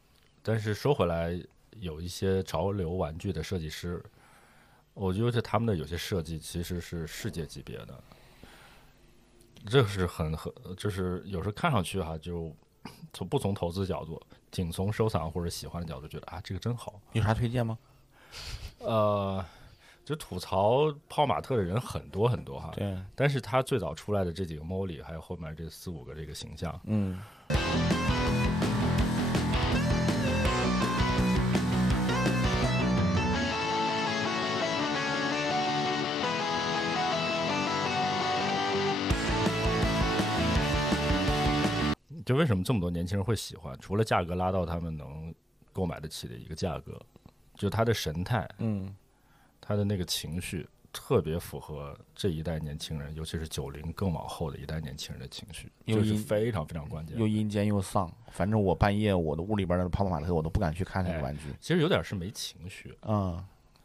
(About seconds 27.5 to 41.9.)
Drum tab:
CC |x---------------|----------------|x---------------|----------------|
HH |----o---o---o---|o---o---o---o---|----o---o---o---|o---o-----------|
SD |----o-------o---|----o-------o---|----o-------o---|----o---o-------|
T1 |----------------|----------------|----------------|----------o-----|
T2 |----------------|----------------|----------------|------------o---|
FT |----------------|----------------|----------------|--------------o-|
BD |o-----ooo-o-----|o-----ooo-o-----|o-----ooo-o-----|o-----ooo-------|

CC |----------------|----------------|----------------|----------------|
HH |----------------|----------------|----------------|----------------|
SD |----------------|----------------|----------------|----------------|
T1 |----------------|----------------|----------------|----------------|
T2 |----------------|----------------|----------------|----------------|
FT |----------------|----------------|----------------|----------------|
BD |----------------|----------------|----------------|----------------|

CC |x---------------|----------------|
HH |----o---o---o---|o---o---o---o---|
SD |----o-------o---|----o-------o---|
T1 |----------------|----------------|
T2 |----------------|----------------|
FT |----------------|----------------|
BD |o-o---o-o-o-----|o-o---o-o-o-----|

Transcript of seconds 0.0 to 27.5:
但是说回来，有一些潮流玩具的设计师，我觉得他们的有些设计其实是世界级别的，这是很很，就是有时候看上去哈，就从不从投资角度，仅从收藏或者喜欢的角度，觉得啊，这个真好。有啥推荐吗？呃，就吐槽泡马特的人很多很多哈，对，但是他最早出来的这几个 Molly，还有后面这四五个这个形象，嗯